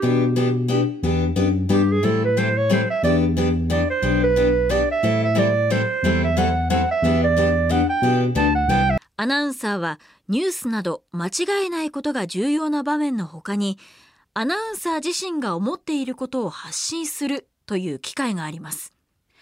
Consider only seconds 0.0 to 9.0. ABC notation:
X:1
M:3/4
L:1/16
Q:"Swing" 1/4=180
K:Em
V:1 name="Clarinet"
G8 z4 | z8 G2 ^G2 | A2 B2 c2 ^c2 =c2 e2 | d2 z6 d2 c2- |
c2 B6 d2 e2- | e2 e2 d4 c4- | c2 e2 f4 f2 e2- | e2 d6 f2 g2- |
g2 z2 a2 f2 g2 e2 |]
V:2 name="Steel-string acoustic guitar"
[E,B,DG]2 z2 [E,B,DG] z3 [E,B,DG] z3 | [E,B,DG]2 z2 [E,B,DG] z3 [E,B,DG] z3 | [E,G,CEA]2 z2 [E,G,CEA] z3 [E,G,CEA] z3 | [E,B,DG]2 z2 [E,B,DG] z3 [E,B,DG] z3 |
[E,B,DG]2 z2 [E,B,DG] z3 [E,B,DG] z3 | [E,G,CEA]2 z2 [E,G,CEA] z3 [E,G,CEA] z3 | [E,G,CEA]2 z2 [E,G,CEA] z3 [E,G,CEA] z3 | [E,B,DG]2 z2 [E,B,DG] z3 [E,B,DG] z3 |
[E,B,DG]2 z2 [E,B,DG] z3 [E,B,DG] z3 |]
V:3 name="Tine electric piano" clef=bass
B,,12 | E,,4 F,,4 G,,4 | A,,12 | E,,12 |
B,,,12 | A,,12 | E,,12 | E,,12 |
B,,4 D,,4 C,,4 |]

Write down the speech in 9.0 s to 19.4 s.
アナウンサーはニュースなど間違えないことが重要な場面の他に、アナウンサー自身が思っていることを発信するという機会があります。